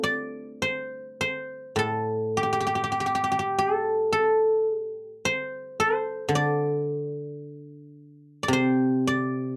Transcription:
guzheng
Already playing: A3 C4 D4 F4 G4 A4 C5
0.03 D5
0.62 C5
1.21 C5
1.76 A2 A4
2.37 G4
2.43 G4
2.53 G4
2.60 G4
2.67 G4
2.75 G4
2.84 G4
2.92 G4
3.00 G4
3.06 G4
3.15 G4
3.24 G4
3.32 G4
3.39 G4
3.59 A4
4.12 A4
4.67 G#4
4.80 G4
5.25 C5
5.80 C5
6.29 D3
6.35 D5
8.43 D5
8.48 C3
8.53 C5
9.07 D5

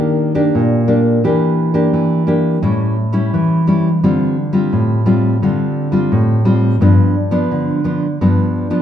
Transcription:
nylon-string guitar
Already playing: D#3 A#3 D4 G4
0.35 A#3 D4 G4
0.55 A#2
0.88 A#3 D4 G4
1.24 E3 A#3 D4 G4
1.74 A#3 D4 G4
1.93 E3
2.27 A#3 D4 G4
2.62 A2 G3 C#4 E4
3.13 G3 C#4 E4
3.34 E3
3.67 G3 C#4 E4
4.03 D3 G3 C4 F4
4.53 G3 C4 F4
4.73 A2
5.06 G3 C4 F4
5.42 D3 G3 C4 F4
5.92 G3 C4 F4
6.12 A2
6.45 G3 C4 F4
6.81 G2 F3 B3 D4
7.31 F3 B3 D4
7.51 D3
7.84 F3 B3 D4
8.21 G2 F3 B3 D4
8.70 F3 B3 D4

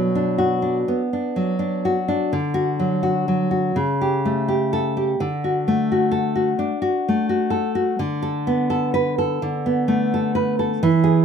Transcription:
nylon-string guitar
Already playing: B2 F#3 D4
0.15 D4
0.38 F#4
0.62 D4
0.88 B3
1.13 D4
1.36 F#3
1.59 D4
1.85 F#4
2.08 D4
2.33 D3
2.54 F#4
2.80 F#3
3.03 F#4
3.28 F#3
3.51 F#4
3.76 C#3
4.01 G4
4.25 A3
4.48 G4
4.73 A4
4.97 G4
5.20 D3
5.44 F#4
5.68 A3
5.92 F#4
6.12 A4
6.36 F#4
6.59 D4
6.82 F#4
7.09 A3
7.29 F#4
7.50 A4
7.75 F#4
7.99 D3
8.22 A4
8.47 B3
8.70 A4
8.94 B4
9.18 A4
9.42 D3
9.66 B3
9.88 A3
10.14 A4
10.35 B4
10.59 A4
10.83 E3
11.04 G#4

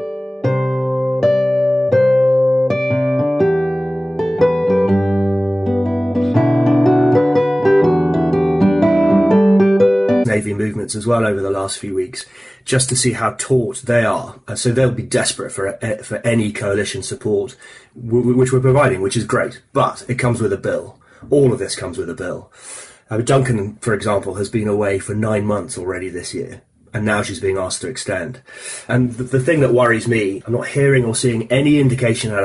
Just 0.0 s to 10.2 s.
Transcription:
steel-string acoustic guitar
Already playing: G3 D5
0.44 C3 C5
1.23 D5
1.91 C3 C5
2.70 D5
2.90 C3
3.19 D3
3.39 E2 G4
4.19 A4
4.38 E2 B4
4.67 F#2 G4
4.88 G2 G4
5.66 B3
5.86 E4
6.15 B3 D4 E4
6.34 B2 D3 D4 E4
6.66 D4
6.86 F#4
7.12 D3 B4
7.35 B4
7.62 D3 G4
7.81 E2 F#4
8.14 E4
8.33 G4
8.60 G3 D4
8.82 E4
9.10 G3
9.30 G3 A4
9.60 G4
9.80 B4
10.09 B3 D5

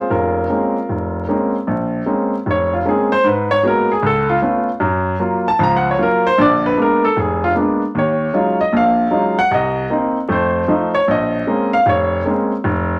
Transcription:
grand piano
Already playing: F4 G#4 C5
0.10 F1 C#4 F4 A#4
0.49 G#3 A#3 C4 C#4
0.89 F1
1.29 G#3 A#3 C4 C#4
1.67 A#1
2.06 G#3 A#3 C4 C#4
2.46 F1
2.51 C#5
2.73 F4
2.85 G#3 A#3 C4 C#4 G#4
3.12 C5
3.24 G#2 B4
3.51 C#5
3.63 G#3 A#3 B3 F#4
3.67 A#4
3.92 G#4
4.03 C#2 A4
4.29 F4
4.42 A3 B3 C#4 F4
4.80 F#2
5.20 F#3 A#3 F4
5.48 A5
5.59 C#2 F3
5.63 A#5
5.77 F#5
5.91 C#5
5.98 F#3 A#3 F4
6.03 A#4
6.27 C5
6.38 A#1 D3 D5
6.66 B4
6.77 G#3 A#3 B3 D4
6.82 A#4
7.05 A4
7.17 F1 G#4
7.44 F4
7.55 G#3 A#3 B3 D4
7.95 D#2 C#5
8.34 F#3 G#3 C#4 D#4 F4
8.61 D#5
8.73 A#1 A#2
8.77 F5
9.11 F#3 G#3 C#4 D#4 F4
9.39 F#5
9.51 C2 D#5
9.90 A#3 C4 D#4
10.28 F2 A3 C5
10.68 F3 A3 D#4
10.95 C#5
11.08 A#1 D#5
11.47 G#3 A#3 C4 C#4
11.73 F5
11.86 F1 C#5
12.25 G#3 A#3 C4 C#4
12.64 F1

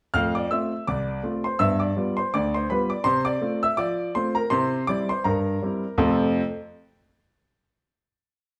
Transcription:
grand piano
0.14 F2 A3 F5 F6
0.35 D5 D6
0.51 A3 C4 F4 E5 E6
0.87 C2 D5 D6
1.23 A3 C4 F4
1.44 C5 C6
1.59 G2 B3 E5 E6
1.80 D5 D6
1.96 G3 B3 F4
2.17 C5 C6
2.34 D2 D5 D6
2.54 C5 C6
2.70 G3 B3 F4 B4 B5
2.90 D5 D6
3.04 C3 C5 C6
3.25 D5 D6
3.41 A3 C4 F4
3.63 E5 E6
3.77 F3 D5 D6
4.15 A3 C4 F4 C5 C6
4.35 A#4 A#5
4.50 C3 E4 C5 C6
4.87 G3 C4 E4 D5 D6
5.09 C5 C6
5.24 G2 A#4 A#5
5.62 G3 C4 E4
5.98 F2 C3 A3 C4 F4 A4 A5

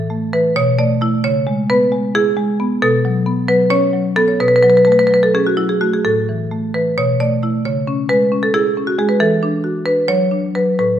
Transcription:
marimba
Already playing: A2 E3 A4
0.10 A3
0.33 E3 B4
0.56 B2 C#5
0.78 A3 D5
1.01 A3 E4
1.24 C#3 C#5
1.47 G#3
1.70 B3 B4
1.92 G#3
2.15 E4 G#4
2.37 G#3
2.60 B3
2.82 B2 A4
3.05 F#3
3.26 B3
3.48 F#3 B4
3.70 C#4 C#5
3.93 F#3
4.16 B3 A4
4.28 C#5
4.40 B2 B4
4.48 B4
4.56 B4
4.63 F#3 B4
4.70 B4
4.77 B4
4.85 A3 B4
4.92 B4
4.99 B4
5.07 F#3 B4
5.14 B4
5.23 A4
5.34 C#4 G#4
5.47 F#4
5.57 F#3 E4
5.69 G#4
5.81 A3 F#4
5.94 G#4
6.05 A2 A4
6.29 E3
6.52 A3
6.74 E3 B4
6.98 B2 C#5
7.20 A3 D5
7.43 A3 E4
7.65 C#3 C#5
7.87 C#4
8.09 G#3 B4
8.32 C#4
8.43 A4
8.54 E4 G#4
8.77 C#4
8.87 F#4
8.99 G#3 G#4
9.09 B4
9.20 E3 A4
9.43 D4
9.64 F#4
9.86 D4 B4
10.08 F#3 C#5
10.31 D4
10.55 F#3 B4
10.79 A2 B4

